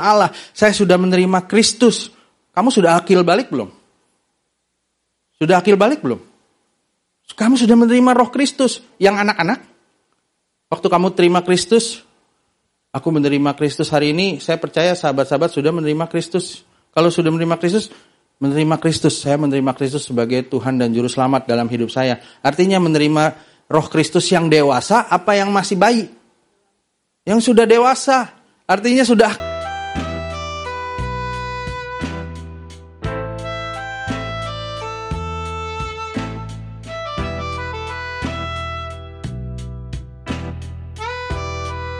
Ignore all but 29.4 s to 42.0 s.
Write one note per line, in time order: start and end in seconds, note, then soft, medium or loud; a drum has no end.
29.40 29.92 E2 medium
29.40 33.01 E4 soft
29.40 33.01 G4 soft
29.40 33.02 B4 soft
29.40 29.62 E5 medium
29.61 closed hi-hat soft
29.65 30.03 G5 medium
29.95 30.94 E2 medium
29.95 30.17 E3 soft
29.95 30.17 G3 soft
29.95 30.16 B3 soft
29.95 30.16 E4 medium
29.95 snare medium
29.95 closed hi-hat medium
30.02 30.34 E5 medium
30.30 30.65 D5 medium
30.30 closed hi-hat medium
30.65 30.98 B4 medium
30.65 closed hi-hat soft
30.98 31.98 B1 medium
30.98 32.34 B4 medium
30.98 kick medium
30.98 closed hi-hat medium
31.33 closed hi-hat medium
31.67 kick medium
31.67 closed hi-hat soft
32.00 33.01 E2 medium
32.00 32.23 E3 soft
32.00 32.22 G3 medium
32.00 32.22 B3 medium
32.00 32.21 E4 medium
32.00 snare medium
32.00 closed hi-hat medium
32.35 closed hi-hat medium
32.70 closed hi-hat medium
33.02 34.04 A1 medium
33.02 33.24 A2 medium
33.02 33.25 A3 medium
33.02 33.25 C4 medium
33.02 33.26 E4 medium
33.02 37.14 E4 medium
33.02 37.14 A4 soft
33.02 kick medium
33.02 closed hi-hat medium
33.06 37.15 C5 medium
33.38 closed hi-hat medium
33.44 33.79 E5 medium
33.74 closed hi-hat medium
33.78 34.12 G5 medium
34.07 35.07 A1 medium
34.07 34.29 A2 soft
34.07 34.29 A3 soft
34.07 34.29 C4 medium
34.07 34.28 E4 medium
34.07 34.48 E5 medium
34.07 snare medium
34.07 closed hi-hat medium
34.42 closed hi-hat medium
34.47 34.78 D5 medium
34.77 closed hi-hat soft
34.81 35.13 A4 medium
35.11 36.11 E2 medium
35.11 36.46 A4 medium
35.11 kick medium
35.11 closed hi-hat medium
35.45 closed hi-hat medium
35.80 kick medium
35.80 closed hi-hat soft
36.14 37.15 A1 medium
36.14 36.36 A2 soft
36.14 36.36 A3 medium
36.14 36.35 C4 medium
36.14 36.35 E4 medium
36.14 snare medium
36.14 closed hi-hat medium
36.49 closed hi-hat medium
36.83 snare soft
36.83 closed hi-hat soft
36.88 37.08 E5 medium
37.06 37.20 D5 medium
37.17 38.17 E1 medium
37.17 37.38 E3 medium
37.17 37.39 G3 medium
37.17 37.39 B3 medium
37.17 41.27 E4 soft
37.17 37.39 E4 medium
37.17 41.27 G4 soft
37.17 41.27 B4 soft
37.17 kick medium
37.17 closed hi-hat medium
37.23 37.41 E5 medium
37.40 37.53 D5 medium
37.52 closed hi-hat soft
37.57 37.71 B4 medium
37.73 37.93 A4 medium
37.87 closed hi-hat medium
37.91 38.23 B4 medium
38.22 39.21 E1 medium
38.22 38.43 E3 soft
38.22 38.43 G3 soft
38.22 38.42 B3 medium
38.22 38.42 E4 medium
38.22 snare medium
38.22 closed hi-hat medium
38.27 38.91 E5 medium
38.56 closed hi-hat medium
38.90 closed hi-hat soft
39.24 40.24 B1 medium
39.24 kick medium
39.24 closed hi-hat medium
39.58 closed hi-hat medium
39.93 kick medium
39.93 closed hi-hat medium
40.27 41.27 E1 medium
40.27 40.49 E3 soft
40.27 40.48 G3 soft
40.27 40.48 B3 medium
40.27 40.48 E4 medium
40.27 snare medium
40.27 closed hi-hat medium
40.62 closed hi-hat medium
40.96 closed hi-hat medium
41.01 41.39 B4 medium
41.30 42.00 E1 medium
41.30 42.00 E4 soft
41.30 42.00 G4 soft
41.30 42.00 B4 medium
41.30 kick medium
41.30 closed hi-hat medium
41.37 41.73 D5 medium
41.65 closed hi-hat medium
41.71 42.00 B4 medium